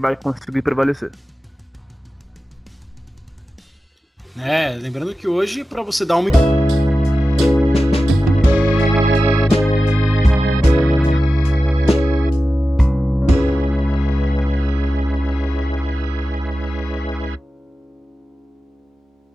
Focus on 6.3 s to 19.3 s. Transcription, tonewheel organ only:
<<
  \new Staff \with { instrumentName = "Tonewheel organ" } { \time 6/8 \key cis \minor \tempo 4. = 46 <gis cis' dis' e' b'>2. | <e' gis' cis''>8 <gis' cis'' e''>4 <gis' bis' dis''>4. | <e' gis' cis''>2 r4 | <gis cis' e' b'>2.~ |
<gis cis' e' b'>2. | }
  \new Staff \with { instrumentName = "Tonewheel organ" } { \time 6/8 \key cis \minor r2. | <gis cis'>4. <gis bis dis'>4. | <e b dis''>8 r2 r8 | r2. |
r2. | }
>>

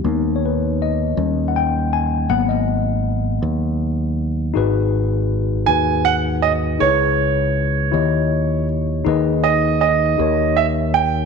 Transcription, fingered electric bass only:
\new Staff \with { instrumentName = "Fingered electric bass" } { \clef bass \time 6/8 \key gis \minor \tempo 4. = 53 dis,4. dis,4. | gis,,4. dis,4. | gis,,4. dis,4. | cis,4. dis,4. |
dis,4. dis,4. | }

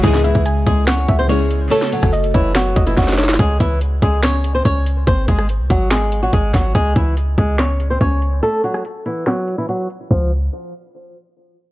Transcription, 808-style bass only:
\new Staff \with { instrumentName = "808-style bass" } { \clef bass \time 4/4 \key cis \minor \tempo 4 = 143 cis,8. cis,8. cis,4 cis,4. | r8. fis,,8. fis,,4 fis,,8 fis,,4 | cis,8 cis,4 cis,4. cis,4 | gis,,8 gis,,8. bis,,16 gis,,4. gis,,8 gis,,8 |
cis,8 cis,4 cis,4. cis,4 | r1 | cis,4 r2. | }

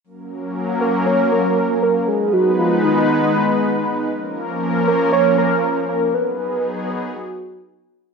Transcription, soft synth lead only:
\new Staff \with { instrumentName = "Soft synth lead" } { \time 4/4 \key fis \major \tempo 4 = 118 r4. ais'8 cis''8 ais'4 ais'8 | gis'8 fis'8 eis'8 dis'2 r8 | r4. ais'8 cis''8 ais'4 ais'8 | b'4. b'8 fis'4. r8 | }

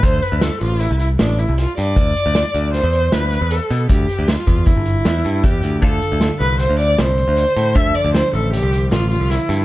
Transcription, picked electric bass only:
\new Staff \with { instrumentName = "Picked electric bass" } { \clef bass \time 5/4 \key d \dorian \tempo 4 = 155 d,8 r16 d,8 r16 a,,8. c,8. a,,8. c,8 r16 g,8 | d,8 r16 d,8 r16 d,8. e,8. d,8. e,8 r16 b,8 | d,8 r16 d,8 r16 e,8. g,,8. e,8 g,8 e,8 d,8 | d,8 r16 d,8 r16 c,8. d,8. c,8. d,8 r16 a,8 |
d,8 r16 d,8 r16 a,,8. c,8. a,,8. c,8 r16 g,8 | }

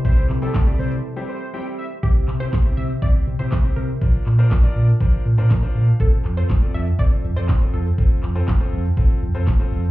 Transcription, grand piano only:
\new Staff \with { instrumentName = "Grand piano" } { \time 4/4 \key f \major \tempo 4 = 121 << { r1 | r1 | r2. bes''8 f''8 | r1 |
r1 | } \\ { <g c' e' g' c''>8 r16 <g c' e' g' c''>16 r16 <g c' e' g' d''>8 r8 <g c' e' g' c''>8 r16 <g c' e' g' c''>8 r8 | <c' e' g' c''>8 r16 <c' e' g' c''>16 r16 <c' e' g' c''>8 r16 <c' e' g' c''>8 r16 <c' e' g' c''>16 r16 <c' e' g' c''>8 r16 | <d' f' bes' c''>8 r16 <d' f' bes' c''>16 r16 <d' f' bes' d''>8 r16 <d' f' bes' c''>8 r16 <d' f' bes' c''>16 r16 <d' f' bes' c''>8 r16 | <c' f' a' c''>8 r16 <c' f' a' c''>16 r16 <c' f' a' d''>8 r16 <c' f' a' c''>8 r16 <c' f' a' d''>16 r16 <c' f' a' c''>8 r16 |
<c' f' a' c''>8 r16 <c' f' a' c''>16 r16 <c' f' a' c''>8 r16 <c' f' a' c''>8 r16 <c' f' a' c''>16 r16 <c' f' a' c''>8 r16 | } >> }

